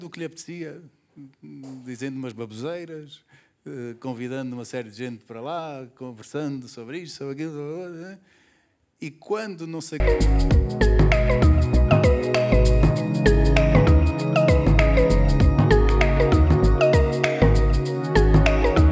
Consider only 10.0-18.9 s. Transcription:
10.00 10.13 G#1 loud
10.00 10.48 D#3 medium
10.00 10.48 C#4 medium
10.00 12.92 F#4 medium
10.07 10.15 A#4 medium
10.07 shaker soft
10.20 10.40 G#1 medium
10.20 shaker medium
10.38 10.46 D#1 medium
10.38 shaker soft
10.50 10.62 G#1 loud
10.50 12.93 B2 medium
10.50 15.36 G#3 medium
10.50 18.92 D#4 medium
10.50 18.92 D#5 medium
10.50 kick loud
10.50 shaker soft
10.70 shaker soft
10.81 11.35 G#1 medium
10.81 11.11 G#4 loud
10.81 shaker medium
11.00 finger snap soft
11.00 low conga medium
11.00 shaker soft
11.12 11.28 D#5 medium
11.12 finger snap medium
11.12 shaker soft
11.30 11.41 B4 medium
11.30 shaker soft
11.42 11.64 D#2 medium
11.42 11.89 D#4 medium
11.42 kick medium
11.42 shaker medium
11.62 shaker soft
11.73 11.85 B1 medium
11.73 shaker soft
11.91 12.02 D#5 loud
11.91 low conga medium
11.91 shaker soft
12.04 12.33 B4 loud
12.04 kick loud
12.04 shaker medium
12.23 shaker soft
12.35 12.51 D#5 medium
12.35 finger snap medium
12.35 shaker soft
12.52 12.88 G#1 loud
12.52 12.59 B4 medium
12.52 shaker soft
12.66 shaker medium
12.83 low conga medium
12.83 shaker soft
12.95 17.81 C#3 medium
12.95 15.38 E3 medium
12.95 shaker soft
13.15 shaker soft
13.26 13.80 G#1 medium
13.26 13.55 G#4 loud
13.26 shaker medium
13.45 shaker soft
13.56 13.73 D#5 medium
13.56 finger snap medium
13.56 shaker soft
13.75 13.86 B4 medium
13.75 low conga medium
13.75 shaker soft
13.87 14.09 D#2 medium
13.87 14.34 D#4 medium
13.87 kick loud
13.87 shaker medium
14.06 shaker soft
14.19 shaker soft
14.36 14.47 D#5 loud
14.36 shaker soft
14.48 14.78 B4 medium
14.48 kick medium
14.48 shaker medium
14.66 15.02 G#1 medium
14.66 low conga medium
14.66 shaker soft
14.79 14.95 D#5 medium
14.79 finger snap medium
14.79 shaker soft
14.97 15.04 B4 medium
14.97 shaker soft
15.10 15.29 F#1 medium
15.10 shaker medium
15.28 15.36 D#1 medium
15.28 shaker soft
15.40 15.52 G#1 loud
15.40 17.83 A#3 medium
15.40 17.83 F#4 medium
15.40 kick loud
15.40 shaker soft
15.59 low conga medium
15.59 shaker soft
15.70 16.25 G#1 medium
15.70 16.00 G#4 loud
15.70 shaker medium
15.89 finger snap soft
15.89 shaker soft
16.01 16.18 D#5 medium
16.01 finger snap medium
16.01 shaker soft
16.20 16.31 A#4 medium
16.20 shaker soft
16.32 16.53 D#2 medium
16.32 16.79 D#4 medium
16.32 kick medium
16.32 shaker medium
16.50 low conga medium
16.50 shaker soft
16.62 16.74 G#1 medium
16.62 shaker soft
16.81 16.92 D#5 loud
16.81 shaker soft
16.93 17.23 A#4 loud
16.93 kick loud
16.93 shaker medium
17.12 shaker soft
17.23 17.40 D#5 medium
17.23 finger snap loud
17.23 shaker soft
17.41 17.78 G#1 loud
17.41 17.49 A#4 medium
17.41 low conga medium
17.41 shaker soft
17.55 shaker medium
17.73 shaker soft
17.85 18.92 D#3 medium
17.85 18.92 C#4 medium
17.85 18.92 F#4 medium
17.85 shaker soft
18.04 shaker soft
18.15 18.70 G#1 medium
18.15 18.45 G#4 medium
18.15 shaker medium
18.34 low conga medium
18.34 shaker soft
18.46 18.62 D#5 medium
18.46 finger snap loud
18.46 shaker soft
18.64 18.76 A#4 medium
18.64 shaker soft
18.76 18.92 D#2 medium
18.76 18.92 D#4 medium
18.76 kick medium
18.76 shaker medium

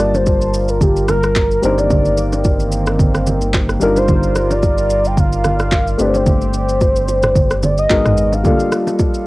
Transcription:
0.00 1.59 G1 medium
0.00 1.58 G3 medium
0.00 1.61 G3 medium
0.00 1.59 A#3 medium
0.00 1.59 D4 medium
0.00 1.60 F4 medium
0.00 1.61 F4 medium
0.00 1.61 A#4 medium
0.00 0.17 D5 loud
0.00 1.60 A5 medium
0.00 1.61 A5 medium
0.14 0.71 C5 loud
0.14 low bongo medium
0.14 shaker soft
0.26 kick loud
0.26 high bongo medium
0.26 shaker medium
0.41 shaker soft
0.54 shaker loud
0.68 0.83 A#4 medium
0.68 shaker soft
0.81 1.08 G4 loud
0.81 kick loud
0.81 low conga medium
0.81 shaker medium
0.96 shaker medium
1.08 1.65 A#4 loud
1.08 cross-stick medium
1.08 low bongo medium
1.08 low conga medium
1.08 shaker medium
1.23 cross-stick medium
1.23 shaker soft
1.36 kick loud
1.36 clap loud
1.36 high bongo medium
1.36 shaker medium
1.51 shaker soft
1.62 3.77 G1 medium
1.62 3.79 D#3 medium
1.62 3.76 G3 medium
1.62 3.79 A#3 medium
1.62 3.77 C4 medium
1.62 3.79 C4 medium
1.62 3.77 D4 medium
1.62 3.78 D#4 medium
1.62 3.78 A#4 medium
1.62 1.80 C5 medium
1.62 shaker medium
1.78 2.87 D5 loud
1.78 low bongo medium
1.78 shaker soft
1.90 kick loud
1.90 low conga medium
1.90 shaker medium
2.05 shaker soft
2.17 low bongo soft
2.17 shaker medium
2.33 low bongo medium
2.33 shaker medium
2.44 kick loud
2.44 high bongo medium
2.44 shaker medium
2.60 shaker soft
2.72 shaker loud
2.86 cross-stick medium
2.86 shaker soft
2.99 kick loud
2.99 low conga medium
2.99 shaker medium
3.15 cross-stick medium
3.15 shaker medium
3.27 low bongo medium
3.27 low conga medium
3.27 shaker loud
3.41 shaker soft
3.54 kick loud
3.54 clap medium
3.54 high bongo medium
3.54 shaker medium
3.69 cross-stick medium
3.69 shaker soft
3.80 5.95 G1 medium
3.80 5.95 G3 medium
3.80 5.97 G3 medium
3.80 5.95 D4 medium
3.80 5.95 D#4 medium
3.80 5.97 F4 medium
3.80 5.96 F4 medium
3.80 5.97 A#4 medium
3.80 3.96 A#4 medium
3.80 5.96 A#4 medium
3.80 7.86 D5 medium
3.80 shaker loud
3.96 4.48 C5 loud
3.96 low bongo medium
3.96 shaker soft
4.08 kick loud
4.08 low conga medium
4.08 shaker medium
4.23 shaker soft
4.35 cross-stick medium
4.35 low bongo soft
4.35 shaker medium
4.51 5.08 D5 loud
4.51 low bongo medium
4.51 shaker medium
4.63 kick medium
4.63 high bongo medium
4.63 shaker medium
4.78 shaker medium
4.90 shaker loud
5.05 5.20 G5 loud
5.05 shaker soft
5.17 6.03 F5 loud
5.17 kick loud
5.17 low conga medium
5.17 shaker medium
5.33 shaker medium
5.44 cross-stick medium
5.44 low bongo medium
5.44 low conga medium
5.44 shaker medium
5.59 cross-stick medium
5.59 shaker soft
5.72 kick medium
5.72 clap loud
5.72 high bongo medium
5.72 shaker medium
5.87 shaker soft
5.98 7.86 G1 medium
5.98 7.86 A3 medium
5.98 7.86 C4 medium
5.98 7.88 C4 medium
5.98 7.86 D4 medium
5.98 7.88 G4 medium
5.98 7.87 G4 medium
5.98 6.07 B4 medium
5.98 6.15 D5 loud
5.98 shaker loud
6.08 7.91 C5 medium
6.14 7.66 C5 loud
6.14 low bongo medium
6.14 shaker soft
6.26 kick loud
6.26 low conga medium
6.26 shaker medium
6.41 shaker soft
6.54 low bongo soft
6.54 shaker medium
6.69 shaker medium
6.81 kick loud
6.81 high bongo medium
6.81 shaker medium
6.96 shaker medium
7.08 high bongo medium
7.08 shaker loud
7.23 cross-stick loud
7.23 mid tom medium
7.23 high bongo medium
7.23 shaker soft
7.36 kick loud
7.36 low conga medium
7.36 shaker medium
7.51 cross-stick medium
7.51 shaker medium
7.63 7.79 D5 medium
7.63 low bongo medium
7.63 low conga medium
7.63 shaker medium
7.78 8.35 D#5 loud
7.78 shaker soft
7.89 8.44 G#1 medium
7.89 8.44 G#3 medium
7.89 8.45 B3 medium
7.89 8.44 B3 medium
7.89 8.45 D#4 medium
7.89 8.44 F#4 medium
7.89 8.45 F#4 medium
7.89 8.45 A#4 medium
7.89 kick loud
7.89 clap loud
7.89 high bongo medium
7.89 shaker medium
8.06 cross-stick medium
8.06 mid tom medium
8.06 shaker soft
8.17 shaker medium
8.32 8.45 F5 medium
8.32 low bongo medium
8.32 shaker soft
8.43 9.27 G3 medium
8.43 9.27 A#3 medium
8.43 9.27 D4 medium
8.43 9.27 F4 medium
8.43 9.27 A4 medium
8.43 8.96 F5 medium
8.43 kick loud
8.43 low conga medium
8.43 shaker medium
8.60 shaker soft
8.72 cross-stick medium
8.72 low bongo soft
8.72 shaker medium
8.87 low bongo medium
8.87 shaker medium
8.99 kick loud
8.99 high bongo medium
8.99 shaker medium
9.14 shaker soft

